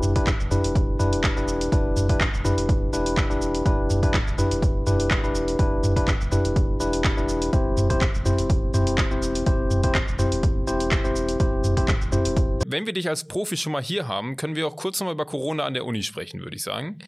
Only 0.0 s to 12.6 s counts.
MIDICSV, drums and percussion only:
0, 0, Header, 1, 2, 480
1, 0, Start_track
1, 0, Key_signature, 1, "minor"
1, 0, Tempo, 483871
1, 1708, Time_signature, 4, 2, 24, 8
1, 12532, End_track
2, 0, Start_track
2, 0, Title_t, "Drums"
2, 27, Note_on_c, 9, 45, 79
2, 30, Note_on_c, 9, 69, 89
2, 126, Note_off_c, 9, 45, 0
2, 129, Note_off_c, 9, 69, 0
2, 156, Note_on_c, 9, 42, 54
2, 157, Note_on_c, 9, 36, 64
2, 159, Note_on_c, 9, 69, 37
2, 255, Note_off_c, 9, 42, 0
2, 256, Note_off_c, 9, 36, 0
2, 258, Note_off_c, 9, 69, 0
2, 267, Note_on_c, 9, 39, 106
2, 267, Note_on_c, 9, 42, 44
2, 268, Note_on_c, 9, 36, 112
2, 270, Note_on_c, 9, 69, 52
2, 366, Note_off_c, 9, 39, 0
2, 366, Note_off_c, 9, 42, 0
2, 367, Note_off_c, 9, 36, 0
2, 369, Note_off_c, 9, 69, 0
2, 399, Note_on_c, 9, 69, 36
2, 498, Note_off_c, 9, 69, 0
2, 508, Note_on_c, 9, 45, 72
2, 510, Note_on_c, 9, 69, 91
2, 607, Note_off_c, 9, 45, 0
2, 609, Note_off_c, 9, 69, 0
2, 638, Note_on_c, 9, 42, 57
2, 641, Note_on_c, 9, 69, 41
2, 737, Note_off_c, 9, 42, 0
2, 740, Note_off_c, 9, 69, 0
2, 748, Note_on_c, 9, 36, 110
2, 750, Note_on_c, 9, 42, 46
2, 753, Note_on_c, 9, 69, 54
2, 848, Note_off_c, 9, 36, 0
2, 849, Note_off_c, 9, 42, 0
2, 852, Note_off_c, 9, 69, 0
2, 990, Note_on_c, 9, 45, 80
2, 992, Note_on_c, 9, 69, 87
2, 1089, Note_off_c, 9, 45, 0
2, 1091, Note_off_c, 9, 69, 0
2, 1118, Note_on_c, 9, 42, 56
2, 1121, Note_on_c, 9, 69, 37
2, 1217, Note_off_c, 9, 42, 0
2, 1220, Note_off_c, 9, 69, 0
2, 1228, Note_on_c, 9, 36, 116
2, 1229, Note_on_c, 9, 39, 109
2, 1229, Note_on_c, 9, 42, 45
2, 1232, Note_on_c, 9, 69, 50
2, 1327, Note_off_c, 9, 36, 0
2, 1328, Note_off_c, 9, 39, 0
2, 1328, Note_off_c, 9, 42, 0
2, 1331, Note_off_c, 9, 69, 0
2, 1361, Note_on_c, 9, 69, 38
2, 1460, Note_off_c, 9, 69, 0
2, 1471, Note_on_c, 9, 69, 94
2, 1571, Note_off_c, 9, 69, 0
2, 1599, Note_on_c, 9, 42, 55
2, 1602, Note_on_c, 9, 69, 38
2, 1699, Note_off_c, 9, 42, 0
2, 1701, Note_off_c, 9, 69, 0
2, 1708, Note_on_c, 9, 36, 122
2, 1711, Note_on_c, 9, 42, 43
2, 1713, Note_on_c, 9, 69, 54
2, 1807, Note_off_c, 9, 36, 0
2, 1810, Note_off_c, 9, 42, 0
2, 1813, Note_off_c, 9, 69, 0
2, 1949, Note_on_c, 9, 45, 77
2, 1952, Note_on_c, 9, 69, 93
2, 2049, Note_off_c, 9, 45, 0
2, 2051, Note_off_c, 9, 69, 0
2, 2077, Note_on_c, 9, 36, 68
2, 2078, Note_on_c, 9, 42, 54
2, 2081, Note_on_c, 9, 69, 41
2, 2176, Note_off_c, 9, 36, 0
2, 2177, Note_off_c, 9, 42, 0
2, 2180, Note_off_c, 9, 69, 0
2, 2188, Note_on_c, 9, 36, 115
2, 2191, Note_on_c, 9, 39, 114
2, 2191, Note_on_c, 9, 42, 42
2, 2193, Note_on_c, 9, 69, 52
2, 2287, Note_off_c, 9, 36, 0
2, 2290, Note_off_c, 9, 39, 0
2, 2290, Note_off_c, 9, 42, 0
2, 2293, Note_off_c, 9, 69, 0
2, 2322, Note_on_c, 9, 69, 38
2, 2421, Note_off_c, 9, 69, 0
2, 2431, Note_on_c, 9, 45, 76
2, 2434, Note_on_c, 9, 69, 96
2, 2530, Note_off_c, 9, 45, 0
2, 2533, Note_off_c, 9, 69, 0
2, 2559, Note_on_c, 9, 42, 54
2, 2562, Note_on_c, 9, 69, 41
2, 2658, Note_off_c, 9, 42, 0
2, 2661, Note_off_c, 9, 69, 0
2, 2668, Note_on_c, 9, 36, 118
2, 2670, Note_on_c, 9, 42, 45
2, 2673, Note_on_c, 9, 69, 54
2, 2767, Note_off_c, 9, 36, 0
2, 2770, Note_off_c, 9, 42, 0
2, 2772, Note_off_c, 9, 69, 0
2, 2912, Note_on_c, 9, 69, 95
2, 3011, Note_off_c, 9, 69, 0
2, 3038, Note_on_c, 9, 42, 54
2, 3041, Note_on_c, 9, 69, 39
2, 3137, Note_off_c, 9, 42, 0
2, 3140, Note_off_c, 9, 69, 0
2, 3148, Note_on_c, 9, 36, 123
2, 3151, Note_on_c, 9, 39, 108
2, 3151, Note_on_c, 9, 42, 42
2, 3153, Note_on_c, 9, 69, 53
2, 3247, Note_off_c, 9, 36, 0
2, 3250, Note_off_c, 9, 39, 0
2, 3250, Note_off_c, 9, 42, 0
2, 3252, Note_off_c, 9, 69, 0
2, 3281, Note_on_c, 9, 69, 38
2, 3381, Note_off_c, 9, 69, 0
2, 3391, Note_on_c, 9, 69, 95
2, 3491, Note_off_c, 9, 69, 0
2, 3519, Note_on_c, 9, 42, 52
2, 3522, Note_on_c, 9, 69, 38
2, 3618, Note_off_c, 9, 42, 0
2, 3621, Note_off_c, 9, 69, 0
2, 3628, Note_on_c, 9, 36, 121
2, 3629, Note_on_c, 9, 42, 42
2, 3632, Note_on_c, 9, 69, 54
2, 3727, Note_off_c, 9, 36, 0
2, 3728, Note_off_c, 9, 42, 0
2, 3731, Note_off_c, 9, 69, 0
2, 3869, Note_on_c, 9, 45, 81
2, 3872, Note_on_c, 9, 69, 95
2, 3968, Note_off_c, 9, 45, 0
2, 3971, Note_off_c, 9, 69, 0
2, 3996, Note_on_c, 9, 36, 69
2, 3998, Note_on_c, 9, 42, 51
2, 4001, Note_on_c, 9, 69, 40
2, 4095, Note_off_c, 9, 36, 0
2, 4097, Note_off_c, 9, 42, 0
2, 4100, Note_off_c, 9, 69, 0
2, 4107, Note_on_c, 9, 36, 120
2, 4109, Note_on_c, 9, 39, 104
2, 4109, Note_on_c, 9, 42, 41
2, 4111, Note_on_c, 9, 69, 52
2, 4207, Note_off_c, 9, 36, 0
2, 4208, Note_off_c, 9, 39, 0
2, 4208, Note_off_c, 9, 42, 0
2, 4211, Note_off_c, 9, 69, 0
2, 4241, Note_on_c, 9, 69, 39
2, 4340, Note_off_c, 9, 69, 0
2, 4348, Note_on_c, 9, 45, 77
2, 4351, Note_on_c, 9, 69, 92
2, 4447, Note_off_c, 9, 45, 0
2, 4450, Note_off_c, 9, 69, 0
2, 4478, Note_on_c, 9, 42, 55
2, 4481, Note_on_c, 9, 69, 41
2, 4577, Note_off_c, 9, 42, 0
2, 4580, Note_off_c, 9, 69, 0
2, 4588, Note_on_c, 9, 36, 119
2, 4590, Note_on_c, 9, 42, 43
2, 4592, Note_on_c, 9, 69, 55
2, 4687, Note_off_c, 9, 36, 0
2, 4689, Note_off_c, 9, 42, 0
2, 4692, Note_off_c, 9, 69, 0
2, 4828, Note_on_c, 9, 45, 89
2, 4831, Note_on_c, 9, 69, 97
2, 4927, Note_off_c, 9, 45, 0
2, 4930, Note_off_c, 9, 69, 0
2, 4959, Note_on_c, 9, 42, 51
2, 4961, Note_on_c, 9, 69, 42
2, 5058, Note_off_c, 9, 42, 0
2, 5060, Note_off_c, 9, 69, 0
2, 5068, Note_on_c, 9, 36, 125
2, 5069, Note_on_c, 9, 39, 108
2, 5069, Note_on_c, 9, 42, 41
2, 5072, Note_on_c, 9, 69, 52
2, 5167, Note_off_c, 9, 36, 0
2, 5168, Note_off_c, 9, 39, 0
2, 5168, Note_off_c, 9, 42, 0
2, 5171, Note_off_c, 9, 69, 0
2, 5200, Note_on_c, 9, 69, 39
2, 5299, Note_off_c, 9, 69, 0
2, 5311, Note_on_c, 9, 69, 101
2, 5410, Note_off_c, 9, 69, 0
2, 5438, Note_on_c, 9, 42, 49
2, 5441, Note_on_c, 9, 69, 39
2, 5537, Note_off_c, 9, 42, 0
2, 5540, Note_off_c, 9, 69, 0
2, 5548, Note_on_c, 9, 36, 117
2, 5549, Note_on_c, 9, 42, 44
2, 5551, Note_on_c, 9, 69, 53
2, 5647, Note_off_c, 9, 36, 0
2, 5648, Note_off_c, 9, 42, 0
2, 5651, Note_off_c, 9, 69, 0
2, 5789, Note_on_c, 9, 45, 86
2, 5792, Note_on_c, 9, 69, 95
2, 5888, Note_off_c, 9, 45, 0
2, 5891, Note_off_c, 9, 69, 0
2, 5916, Note_on_c, 9, 36, 64
2, 5919, Note_on_c, 9, 42, 54
2, 5922, Note_on_c, 9, 69, 41
2, 6015, Note_off_c, 9, 36, 0
2, 6018, Note_off_c, 9, 42, 0
2, 6021, Note_off_c, 9, 69, 0
2, 6028, Note_on_c, 9, 36, 111
2, 6030, Note_on_c, 9, 39, 101
2, 6030, Note_on_c, 9, 42, 41
2, 6032, Note_on_c, 9, 69, 55
2, 6127, Note_off_c, 9, 36, 0
2, 6129, Note_off_c, 9, 39, 0
2, 6129, Note_off_c, 9, 42, 0
2, 6132, Note_off_c, 9, 69, 0
2, 6161, Note_on_c, 9, 69, 36
2, 6260, Note_off_c, 9, 69, 0
2, 6268, Note_on_c, 9, 45, 80
2, 6271, Note_on_c, 9, 69, 89
2, 6368, Note_off_c, 9, 45, 0
2, 6370, Note_off_c, 9, 69, 0
2, 6398, Note_on_c, 9, 42, 55
2, 6401, Note_on_c, 9, 69, 42
2, 6497, Note_off_c, 9, 42, 0
2, 6500, Note_off_c, 9, 69, 0
2, 6508, Note_on_c, 9, 36, 118
2, 6510, Note_on_c, 9, 42, 46
2, 6512, Note_on_c, 9, 69, 54
2, 6607, Note_off_c, 9, 36, 0
2, 6609, Note_off_c, 9, 42, 0
2, 6612, Note_off_c, 9, 69, 0
2, 6751, Note_on_c, 9, 69, 93
2, 6850, Note_off_c, 9, 69, 0
2, 6877, Note_on_c, 9, 42, 54
2, 6880, Note_on_c, 9, 69, 40
2, 6976, Note_off_c, 9, 42, 0
2, 6979, Note_off_c, 9, 69, 0
2, 6988, Note_on_c, 9, 36, 125
2, 6989, Note_on_c, 9, 39, 98
2, 6989, Note_on_c, 9, 42, 41
2, 6991, Note_on_c, 9, 69, 52
2, 7087, Note_off_c, 9, 36, 0
2, 7088, Note_off_c, 9, 39, 0
2, 7088, Note_off_c, 9, 42, 0
2, 7091, Note_off_c, 9, 69, 0
2, 7120, Note_on_c, 9, 69, 38
2, 7220, Note_off_c, 9, 69, 0
2, 7230, Note_on_c, 9, 69, 96
2, 7329, Note_off_c, 9, 69, 0
2, 7358, Note_on_c, 9, 42, 55
2, 7360, Note_on_c, 9, 69, 39
2, 7457, Note_off_c, 9, 42, 0
2, 7460, Note_off_c, 9, 69, 0
2, 7468, Note_on_c, 9, 36, 110
2, 7469, Note_on_c, 9, 42, 44
2, 7472, Note_on_c, 9, 69, 52
2, 7568, Note_off_c, 9, 36, 0
2, 7568, Note_off_c, 9, 42, 0
2, 7571, Note_off_c, 9, 69, 0
2, 7708, Note_on_c, 9, 45, 86
2, 7711, Note_on_c, 9, 69, 91
2, 7807, Note_off_c, 9, 45, 0
2, 7810, Note_off_c, 9, 69, 0
2, 7837, Note_on_c, 9, 36, 60
2, 7837, Note_on_c, 9, 42, 53
2, 7840, Note_on_c, 9, 69, 38
2, 7936, Note_off_c, 9, 36, 0
2, 7937, Note_off_c, 9, 42, 0
2, 7939, Note_off_c, 9, 69, 0
2, 7948, Note_on_c, 9, 39, 99
2, 7948, Note_on_c, 9, 42, 43
2, 7949, Note_on_c, 9, 36, 111
2, 7951, Note_on_c, 9, 69, 55
2, 8047, Note_off_c, 9, 39, 0
2, 8047, Note_off_c, 9, 42, 0
2, 8048, Note_off_c, 9, 36, 0
2, 8050, Note_off_c, 9, 69, 0
2, 8080, Note_on_c, 9, 69, 38
2, 8179, Note_off_c, 9, 69, 0
2, 8189, Note_on_c, 9, 45, 82
2, 8191, Note_on_c, 9, 69, 88
2, 8288, Note_off_c, 9, 45, 0
2, 8291, Note_off_c, 9, 69, 0
2, 8317, Note_on_c, 9, 42, 57
2, 8320, Note_on_c, 9, 69, 41
2, 8416, Note_off_c, 9, 42, 0
2, 8419, Note_off_c, 9, 69, 0
2, 8429, Note_on_c, 9, 36, 113
2, 8429, Note_on_c, 9, 42, 47
2, 8432, Note_on_c, 9, 69, 54
2, 8528, Note_off_c, 9, 36, 0
2, 8529, Note_off_c, 9, 42, 0
2, 8531, Note_off_c, 9, 69, 0
2, 8670, Note_on_c, 9, 45, 96
2, 8672, Note_on_c, 9, 69, 86
2, 8769, Note_off_c, 9, 45, 0
2, 8772, Note_off_c, 9, 69, 0
2, 8799, Note_on_c, 9, 42, 53
2, 8801, Note_on_c, 9, 69, 37
2, 8898, Note_off_c, 9, 42, 0
2, 8900, Note_off_c, 9, 69, 0
2, 8909, Note_on_c, 9, 36, 115
2, 8909, Note_on_c, 9, 39, 98
2, 8909, Note_on_c, 9, 42, 43
2, 8912, Note_on_c, 9, 69, 52
2, 9008, Note_off_c, 9, 36, 0
2, 9009, Note_off_c, 9, 39, 0
2, 9009, Note_off_c, 9, 42, 0
2, 9011, Note_off_c, 9, 69, 0
2, 9040, Note_on_c, 9, 69, 36
2, 9139, Note_off_c, 9, 69, 0
2, 9152, Note_on_c, 9, 69, 91
2, 9252, Note_off_c, 9, 69, 0
2, 9279, Note_on_c, 9, 42, 54
2, 9282, Note_on_c, 9, 69, 39
2, 9378, Note_off_c, 9, 42, 0
2, 9381, Note_off_c, 9, 69, 0
2, 9389, Note_on_c, 9, 36, 108
2, 9389, Note_on_c, 9, 42, 47
2, 9391, Note_on_c, 9, 69, 51
2, 9488, Note_off_c, 9, 36, 0
2, 9488, Note_off_c, 9, 42, 0
2, 9491, Note_off_c, 9, 69, 0
2, 9628, Note_on_c, 9, 45, 79
2, 9630, Note_on_c, 9, 69, 82
2, 9727, Note_off_c, 9, 45, 0
2, 9730, Note_off_c, 9, 69, 0
2, 9757, Note_on_c, 9, 42, 57
2, 9758, Note_on_c, 9, 36, 60
2, 9759, Note_on_c, 9, 69, 36
2, 9856, Note_off_c, 9, 42, 0
2, 9857, Note_off_c, 9, 36, 0
2, 9858, Note_off_c, 9, 69, 0
2, 9869, Note_on_c, 9, 36, 103
2, 9869, Note_on_c, 9, 39, 98
2, 9869, Note_on_c, 9, 42, 44
2, 9872, Note_on_c, 9, 69, 50
2, 9968, Note_off_c, 9, 36, 0
2, 9969, Note_off_c, 9, 39, 0
2, 9969, Note_off_c, 9, 42, 0
2, 9971, Note_off_c, 9, 69, 0
2, 9999, Note_on_c, 9, 69, 35
2, 10098, Note_off_c, 9, 69, 0
2, 10108, Note_on_c, 9, 45, 75
2, 10111, Note_on_c, 9, 69, 85
2, 10207, Note_off_c, 9, 45, 0
2, 10210, Note_off_c, 9, 69, 0
2, 10237, Note_on_c, 9, 42, 58
2, 10240, Note_on_c, 9, 69, 38
2, 10337, Note_off_c, 9, 42, 0
2, 10339, Note_off_c, 9, 69, 0
2, 10349, Note_on_c, 9, 36, 112
2, 10349, Note_on_c, 9, 42, 50
2, 10352, Note_on_c, 9, 69, 53
2, 10448, Note_off_c, 9, 36, 0
2, 10449, Note_off_c, 9, 42, 0
2, 10451, Note_off_c, 9, 69, 0
2, 10591, Note_on_c, 9, 69, 90
2, 10690, Note_off_c, 9, 69, 0
2, 10717, Note_on_c, 9, 42, 57
2, 10720, Note_on_c, 9, 69, 37
2, 10817, Note_off_c, 9, 42, 0
2, 10819, Note_off_c, 9, 69, 0
2, 10828, Note_on_c, 9, 39, 94
2, 10828, Note_on_c, 9, 42, 44
2, 10829, Note_on_c, 9, 36, 115
2, 10831, Note_on_c, 9, 69, 48
2, 10927, Note_off_c, 9, 39, 0
2, 10927, Note_off_c, 9, 42, 0
2, 10928, Note_off_c, 9, 36, 0
2, 10930, Note_off_c, 9, 69, 0
2, 10959, Note_on_c, 9, 69, 36
2, 11058, Note_off_c, 9, 69, 0
2, 11069, Note_on_c, 9, 69, 93
2, 11169, Note_off_c, 9, 69, 0
2, 11196, Note_on_c, 9, 42, 56
2, 11198, Note_on_c, 9, 69, 36
2, 11295, Note_off_c, 9, 42, 0
2, 11297, Note_off_c, 9, 69, 0
2, 11309, Note_on_c, 9, 36, 109
2, 11309, Note_on_c, 9, 42, 45
2, 11311, Note_on_c, 9, 69, 51
2, 11408, Note_off_c, 9, 36, 0
2, 11408, Note_off_c, 9, 42, 0
2, 11411, Note_off_c, 9, 69, 0
2, 11547, Note_on_c, 9, 45, 79
2, 11550, Note_on_c, 9, 69, 86
2, 11647, Note_off_c, 9, 45, 0
2, 11649, Note_off_c, 9, 69, 0
2, 11677, Note_on_c, 9, 36, 60
2, 11678, Note_on_c, 9, 42, 57
2, 11681, Note_on_c, 9, 69, 36
2, 11776, Note_off_c, 9, 36, 0
2, 11777, Note_off_c, 9, 42, 0
2, 11780, Note_off_c, 9, 69, 0
2, 11788, Note_on_c, 9, 36, 108
2, 11789, Note_on_c, 9, 39, 98
2, 11789, Note_on_c, 9, 42, 46
2, 11792, Note_on_c, 9, 69, 52
2, 11888, Note_off_c, 9, 36, 0
2, 11889, Note_off_c, 9, 39, 0
2, 11889, Note_off_c, 9, 42, 0
2, 11891, Note_off_c, 9, 69, 0
2, 11920, Note_on_c, 9, 69, 33
2, 12019, Note_off_c, 9, 69, 0
2, 12028, Note_on_c, 9, 45, 73
2, 12031, Note_on_c, 9, 69, 86
2, 12127, Note_off_c, 9, 45, 0
2, 12130, Note_off_c, 9, 69, 0
2, 12156, Note_on_c, 9, 42, 60
2, 12159, Note_on_c, 9, 69, 39
2, 12255, Note_off_c, 9, 42, 0
2, 12258, Note_off_c, 9, 69, 0
2, 12268, Note_on_c, 9, 36, 112
2, 12268, Note_on_c, 9, 42, 48
2, 12271, Note_on_c, 9, 69, 52
2, 12367, Note_off_c, 9, 36, 0
2, 12367, Note_off_c, 9, 42, 0
2, 12370, Note_off_c, 9, 69, 0
2, 12532, End_track
0, 0, End_of_file